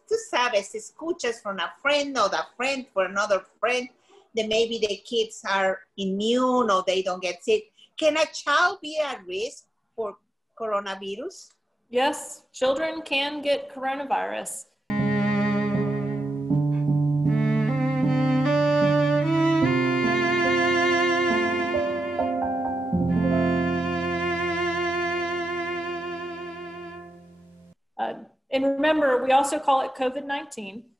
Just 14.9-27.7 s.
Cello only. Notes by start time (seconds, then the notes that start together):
Already playing: G#3
17.28 A3
17.68 C4
18.07 C4
18.45 D4
19.24 E4
19.66 F4
23.13 F4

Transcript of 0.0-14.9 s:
Tú sabes, escuchas from a friend or a friend for another friend that maybe the kids are immune or they don't get sick. Can a child be at risk for coronavirus? Yes, children can get coronavirus.